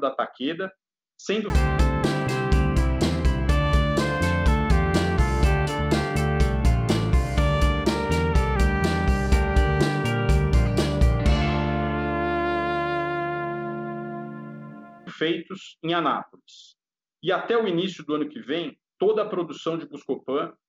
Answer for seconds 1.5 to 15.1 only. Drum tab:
CC |--------|--------|--------|--------|
HH |xxxxxxxx|xxxxxxxo|xxxxxxxo|xxxxxxxo|
SD |--oo--o-|--oo--o-|--o---o-|--oo--o-|
BD |oo--oo-o|oo--oo-o|o---oo-o|oo--oo-o|

CC |--------|x-------|--------|
HH |xxxxxxxx|--------|--------|
SD |--o---o-|--------|--------|
BD |oo--oo-o|o-------|--------|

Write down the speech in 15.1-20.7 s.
feitos em Anápolis. E até o início do ano que vem, toda a produção de Buscopan